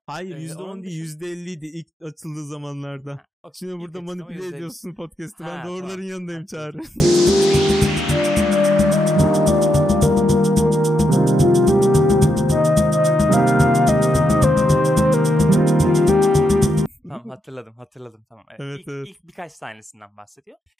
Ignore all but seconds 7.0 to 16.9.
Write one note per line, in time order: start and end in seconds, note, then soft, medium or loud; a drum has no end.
7.00 16.86 D#3 medium
7.00 9.14 G3 medium
7.00 11.08 G3 medium
7.00 9.15 A#3 medium
7.00 7.13 C4 medium
7.00 9.16 D4 medium
7.00 9.16 D#4 medium
7.00 13.28 F4 medium
7.00 7.29 F4 loud
7.00 9.17 F4 medium
7.00 7.13 G#4 medium
7.00 11.08 F5 medium
7.00 downlifter medium
7.14 shaker soft
7.27 7.82 G4 loud
7.27 high conga medium
7.27 shaker medium
7.42 shaker medium
7.54 low conga medium
7.54 shaker medium
7.69 high conga medium
7.69 shaker medium
7.82 high conga medium
7.82 low conga medium
7.82 shaker medium
7.97 high conga medium
7.97 shaker soft
8.09 8.50 D5 loud
8.09 low conga medium
8.09 shaker medium
8.24 shaker soft
8.37 high conga medium
8.37 shaker medium
8.52 8.94 D5 loud
8.52 shaker soft
8.64 shaker medium
8.79 high conga medium
8.79 shaker medium
8.92 9.49 D#5 loud
8.92 shaker medium
9.07 shaker medium
9.16 11.06 G3 medium
9.16 11.07 A#3 medium
9.16 11.08 D4 medium
9.16 low conga medium
9.16 shaker medium
9.22 11.09 D#4 medium
9.22 11.10 G4 medium
9.34 shaker medium
9.47 10.02 D5 loud
9.47 high conga medium
9.47 shaker medium
9.62 shaker medium
9.74 low conga medium
9.74 shaker medium
9.89 high conga medium
9.89 shaker medium
10.02 10.54 A#4 medium
10.02 high conga medium
10.02 low conga medium
10.02 shaker medium
10.17 high conga medium
10.17 shaker soft
10.29 low conga medium
10.29 shaker medium
10.45 shaker soft
10.57 10.72 A#4 medium
10.57 high conga medium
10.57 shaker medium
10.72 11.10 A#4 medium
10.72 shaker soft
10.85 shaker medium
10.99 high conga medium
10.99 shaker medium
11.08 13.26 C3 medium
11.08 13.27 G3 medium
11.08 13.28 A#3 medium
11.08 16.86 A#3 medium
11.08 15.48 D#4 medium
11.08 15.48 C5 medium
11.08 shaker medium
11.13 13.29 C4 medium
11.13 13.29 D#4 medium
11.13 13.30 F4 medium
11.27 shaker medium
11.40 11.70 F4 loud
11.40 low conga medium
11.40 shaker medium
11.55 shaker medium
11.67 12.23 G4 loud
11.67 high conga medium
11.67 shaker medium
11.82 shaker medium
11.95 low conga medium
11.95 shaker medium
12.10 high conga medium
12.10 shaker medium
12.22 high conga medium
12.22 low conga medium
12.22 shaker medium
12.37 high conga medium
12.37 shaker soft
12.49 12.90 D#5 loud
12.49 low conga medium
12.49 shaker medium
12.65 shaker soft
12.77 high conga medium
12.77 shaker medium
12.92 13.35 D#5 loud
12.92 shaker soft
13.05 shaker medium
13.19 high conga medium
13.19 shaker medium
13.29 15.47 C3 medium
13.29 15.47 G3 medium
13.29 15.48 A#3 medium
13.29 15.50 G4 medium
13.29 shaker medium
13.33 15.49 C4 medium
13.33 15.50 D#4 medium
13.33 15.50 G4 medium
13.33 13.90 F5 loud
13.47 shaker medium
13.60 low conga medium
13.60 shaker medium
13.75 shaker medium
13.87 14.45 D#5 loud
13.87 high conga medium
13.87 shaker medium
14.02 shaker medium
14.15 low conga medium
14.15 shaker medium
14.30 high conga medium
14.30 shaker soft
14.42 14.98 C5 medium
14.42 high conga medium
14.42 low conga medium
14.42 shaker medium
14.57 high conga medium
14.57 shaker soft
14.70 low conga medium
14.70 shaker medium
14.85 shaker soft
14.97 15.15 C5 medium
14.97 high conga medium
14.97 shaker medium
15.13 15.53 A#4 medium
15.13 shaker soft
15.25 shaker medium
15.40 high conga medium
15.40 shaker medium
15.49 16.86 G3 medium
15.49 16.86 A#3 medium
15.49 16.86 C4 medium
15.49 16.86 F4 medium
15.49 16.86 G4 medium
15.49 shaker medium
15.55 16.86 D#4 medium
15.55 16.86 F4 medium
15.68 shaker medium
15.80 16.10 F4 loud
15.80 low conga medium
15.80 shaker medium
15.95 shaker medium
16.07 16.63 G4 loud
16.07 high conga medium
16.07 shaker medium
16.23 shaker medium
16.35 low conga medium
16.35 shaker medium
16.50 high conga medium
16.50 shaker medium
16.62 high conga medium
16.62 low conga medium
16.62 shaker medium
16.77 high conga soft
16.77 shaker soft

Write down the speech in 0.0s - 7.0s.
Hayır %10 e, değil %50'ydi ilk açıldığı zamanlarda. Şimdi burada manipüle ediyorsun podcast'ı. Ben ha, doğruların tamam. yanındayım Çağrı.